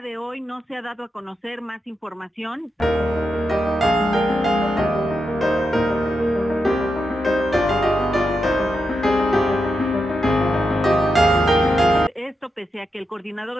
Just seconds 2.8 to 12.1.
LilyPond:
<<
  \new Staff \with { instrumentName = "Grand piano" } { \time 6/8 \key ees \major \tempo 4. = 65 <ees' bes'>4 <g' ees''>8 <aes' f''>8 <bes' g''>8 <aes' f''>8 | <g' ees''>4 <ees' c''>8 <ees' bes'>4. | <c' g'>4 <ees' c''>8 <f' d''>16 <aes' f''>16 <g' ees''>8 <f' d''>8 | <ees' c''>4 <c' aes'>8 <c' g'>4. |
<c' aes'>4 <g' ees''>8 <aes' f''>8 <bes' g''>8 <aes' f''>8 | }
  \new Staff \with { instrumentName = "Grand piano" } { \clef bass \time 6/8 \key ees \major <ees,, ees,>16 g16 ees'16 bes16 g16 ees'16 bes,,16 aes16 d'16 c'16 aes16 d'16 | <ees,, ees,>16 g16 ees'16 bes16 g16 ees'16 bes,16 g16 ees'16 bes16 g16 ees'16 | c,16 g16 ees'16 c'16 g16 ees'16 g,,16 g16 f'16 b16 g16 f'16 | c,16 g16 ees'16 c'16 g16 ees'16 g,16 g16 ees'16 c'16 g16 ees'16 |
aes,,16 f16 ees'16 c'16 f16 ees'16 ees,16 f16 ees'16 c'16 f16 ees'16 | }
>>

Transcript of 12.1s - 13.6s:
Esto pese a que el coordinador